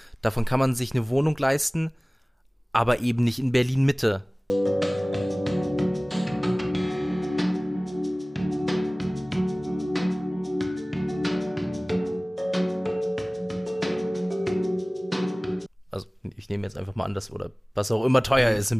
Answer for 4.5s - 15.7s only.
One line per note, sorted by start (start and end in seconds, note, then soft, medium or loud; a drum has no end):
4.50 4.66 G2 medium
4.50 4.66 D3 medium
4.50 4.66 G3 medium
4.50 4.66 B3 medium
4.50 4.66 D4 medium
4.50 4.64 G4 medium
4.50 4.67 B4 medium
4.50 tambourine soft
4.50 shaker medium
4.65 4.93 G1 medium
4.65 4.82 G3 soft
4.65 4.82 B3 medium
4.65 4.83 D4 soft
4.65 4.82 G4 medium
4.65 4.81 C#5 medium
4.65 shaker medium
4.82 5.14 G2 medium
4.82 5.14 D3 medium
4.82 5.12 G3 medium
4.82 5.13 B3 medium
4.82 5.15 D4 medium
4.82 5.15 G4 medium
4.82 5.12 D5 medium
4.82 snare loud
4.82 tambourine medium
4.82 shaker medium
4.97 shaker soft
5.13 5.41 G1 medium
5.13 5.30 G3 medium
5.13 5.31 B3 medium
5.13 5.30 D4 medium
5.13 5.29 G4 medium
5.13 6.06 D5 medium
5.13 kick medium
5.13 tambourine soft
5.13 shaker soft
5.30 5.47 G3 soft
5.30 5.47 B3 soft
5.30 5.47 D4 soft
5.30 5.46 G4 medium
5.30 shaker medium
5.46 5.60 D2 loud
5.46 5.63 D3 medium
5.46 5.63 F#3 medium
5.46 5.63 A3 medium
5.46 5.64 D4 medium
5.46 5.62 F#4 medium
5.46 kick loud
5.46 tambourine soft
5.46 shaker medium
5.63 5.76 C#2 medium
5.63 5.78 A3 soft
5.63 5.79 D4 soft
5.63 5.79 F#4 medium
5.63 shaker soft
5.78 5.92 D2 medium
5.78 6.11 F#3 medium
5.78 6.11 A3 medium
5.78 6.11 D4 medium
5.78 6.12 F#4 medium
5.78 kick medium
5.78 shaker medium
5.95 6.08 D2 medium
5.95 shaker medium
6.11 6.43 D3 medium
6.11 6.41 F#3 medium
6.11 6.42 A3 medium
6.11 6.43 D4 medium
6.11 6.44 F#4 medium
6.11 snare medium
6.11 tambourine medium
6.27 6.40 C#2 medium
6.27 high tom medium
6.42 6.56 B1 medium
6.42 6.59 F#3 medium
6.42 6.59 A3 medium
6.42 6.59 D4 medium
6.42 6.57 F#4 medium
6.42 mid tom medium
6.42 tambourine soft
6.58 6.72 C#2 medium
6.58 6.74 A3 soft
6.58 6.74 D4 soft
6.58 6.75 F#4 medium
6.58 floor tom medium
6.74 8.15 D2 medium
6.74 6.90 D3 medium
6.74 6.91 F#3 medium
6.74 6.91 A3 medium
6.74 6.90 D4 medium
6.74 6.89 F#4 medium
6.74 kick loud
6.74 crash medium
6.90 7.06 A3 soft
6.90 7.07 D4 soft
6.90 7.07 F#4 medium
6.90 shaker soft
7.06 7.23 F#3 medium
7.06 7.23 A3 medium
7.06 7.23 D4 medium
7.06 7.21 F#4 medium
7.22 7.39 A3 soft
7.22 7.40 D4 medium
7.22 7.39 F#4 medium
7.22 shaker soft
7.38 7.55 D3 medium
7.38 7.56 F#3 medium
7.38 7.56 A3 medium
7.38 7.55 D4 medium
7.38 7.53 F#4 medium
7.38 snare loud
7.38 shaker medium
7.54 7.71 A3 soft
7.54 7.72 D4 soft
7.54 7.71 F#4 soft
7.54 shaker soft
7.71 7.87 F#3 medium
7.71 7.88 A3 medium
7.71 7.87 D4 medium
7.71 7.85 F#4 medium
7.87 8.36 A3 soft
7.87 8.36 D4 medium
7.87 8.35 F#4 medium
7.87 shaker medium
8.04 shaker medium
8.20 shaker soft
8.35 8.88 D2 medium
8.35 8.52 F#3 medium
8.35 8.52 A3 medium
8.35 8.52 D4 medium
8.35 8.50 F#4 medium
8.35 kick medium
8.51 8.68 A3 soft
8.51 8.68 D4 soft
8.51 8.67 F#4 medium
8.51 shaker medium
8.67 9.00 D3 medium
8.67 8.98 F#3 medium
8.67 9.00 A3 medium
8.67 9.01 D4 medium
8.67 9.01 F#4 medium
8.67 snare loud
8.67 shaker medium
8.84 shaker soft
9.00 9.26 C#2 medium
9.00 9.32 F#3 medium
9.00 9.32 A3 medium
9.00 9.33 D4 medium
9.00 9.33 F#4 medium
9.00 kick medium
9.00 shaker soft
9.16 shaker medium
9.32 10.73 D2 medium
9.32 9.64 D3 medium
9.32 9.63 F#3 medium
9.32 9.64 A3 medium
9.32 9.65 D4 medium
9.32 9.66 F#4 medium
9.32 kick medium
9.32 shaker medium
9.48 shaker soft
9.63 9.80 F#3 medium
9.63 9.81 A3 medium
9.63 9.81 D4 medium
9.63 9.79 F#4 medium
9.63 shaker soft
9.79 9.97 A3 soft
9.79 9.97 D4 medium
9.79 9.96 F#4 medium
9.79 shaker soft
9.95 10.13 D3 medium
9.95 10.13 F#3 medium
9.95 10.13 A3 medium
9.95 10.13 D4 medium
9.95 10.11 F#4 medium
9.95 snare loud
9.95 shaker medium
10.11 10.29 D4 soft
10.11 10.28 F#4 medium
10.11 shaker soft
10.15 10.29 A3 soft
10.29 10.45 F#3 medium
10.29 10.45 A3 medium
10.29 10.45 D4 medium
10.29 10.44 F#4 medium
10.44 10.93 A3 soft
10.44 10.94 D4 medium
10.44 10.93 F#4 medium
10.44 shaker medium
10.61 10.77 A3 soft
10.61 10.76 F#4 medium
10.61 kick medium
10.61 shaker medium
10.77 10.92 A4 medium
10.77 shaker soft
10.93 11.46 D2 medium
10.93 11.09 F#3 medium
10.93 11.09 A3 medium
10.93 11.10 A3 medium
10.93 11.09 D4 medium
10.93 11.08 F#4 medium
10.93 11.07 F#4 medium
10.93 kick medium
11.08 11.25 A3 soft
11.08 11.26 D4 soft
11.08 11.25 F#4 medium
11.08 11.24 A4 medium
11.08 shaker soft
11.24 11.57 D3 medium
11.24 11.55 F#3 medium
11.24 11.57 A3 medium
11.24 11.58 D4 medium
11.24 11.41 F#4 medium
11.24 11.58 F#4 medium
11.24 11.40 D5 medium
11.24 snare medium
11.24 shaker medium
11.41 11.88 F#4 soft
11.41 11.88 D5 medium
11.41 shaker soft
11.56 11.83 E1 medium
11.56 11.89 F#3 medium
11.56 11.90 A3 medium
11.56 11.90 D4 medium
11.56 11.90 F#4 medium
11.56 kick medium
11.56 snare soft
11.74 shaker medium
11.89 12.05 F#2 medium
11.89 12.06 C#3 medium
11.89 12.06 F#3 medium
11.89 12.06 A3 medium
11.89 12.06 C#4 medium
11.89 12.06 F#4 medium
11.89 12.39 A4 medium
11.89 kick medium
11.89 shaker medium
12.06 12.31 F#2 soft
12.06 12.32 C#3 soft
12.06 12.33 F#3 soft
12.06 shaker soft
12.38 12.53 F#2 soft
12.38 12.53 C#3 soft
12.38 12.53 F#3 soft
12.38 12.87 C#5 medium
12.38 shaker soft
12.53 12.85 F#2 medium
12.53 12.86 C#3 medium
12.53 12.86 F#3 medium
12.53 12.87 A3 medium
12.53 12.87 C#4 medium
12.53 12.87 F#4 medium
12.53 snare medium
12.53 shaker medium
12.69 shaker soft
12.85 13.01 F#2 soft
12.85 13.02 C#3 medium
12.85 13.04 F#3 medium
12.85 13.65 A4 medium
12.85 kick medium
13.02 13.28 F#2 soft
13.02 13.29 C#3 soft
13.02 13.29 F#3 soft
13.02 shaker medium
13.18 kick medium
13.18 shaker medium
13.34 13.49 F#2 soft
13.34 13.50 C#3 soft
13.34 13.51 F#3 soft
13.34 shaker soft
13.50 13.65 F#2 medium
13.50 13.67 C#3 soft
13.50 13.68 F#3 medium
13.50 kick medium
13.50 shaker soft
13.66 13.82 F#2 soft
13.66 13.82 C#3 soft
13.66 13.83 F#3 soft
13.66 13.81 A4 medium
13.66 shaker medium
13.82 14.14 F#2 medium
13.82 14.15 C#3 medium
13.82 14.15 F#3 medium
13.82 14.15 A3 medium
13.82 14.16 C#4 medium
13.82 14.16 F#4 medium
13.82 14.32 A4 medium
13.82 snare medium
13.82 shaker medium
13.98 shaker soft
14.14 14.30 F#2 soft
14.14 14.31 C#3 medium
14.14 snare soft
14.14 shaker soft
14.18 14.33 F#3 medium
14.31 14.47 F#2 soft
14.31 14.47 C#3 soft
14.31 14.47 F#3 soft
14.31 14.47 G4 medium
14.31 shaker medium
14.46 14.63 D3 medium
14.46 14.64 F#3 medium
14.46 14.64 A3 medium
14.46 14.64 D4 medium
14.46 15.66 F#4 medium
14.46 14.64 F#4 medium
14.46 kick medium
14.46 shaker medium
14.63 14.90 D3 soft
14.63 shaker soft
14.68 14.91 F#3 soft
14.79 shaker soft
14.95 15.11 D3 soft
14.95 shaker soft
15.00 15.12 F#3 soft
15.12 15.43 D3 medium
15.12 15.44 F#3 medium
15.12 15.45 A3 medium
15.12 15.45 D4 medium
15.12 15.45 F#4 medium
15.12 snare medium
15.12 shaker medium
15.27 shaker soft
15.44 15.60 D3 medium
15.44 15.62 F#3 medium
15.44 kick medium
15.60 15.66 D3 soft
15.60 shaker medium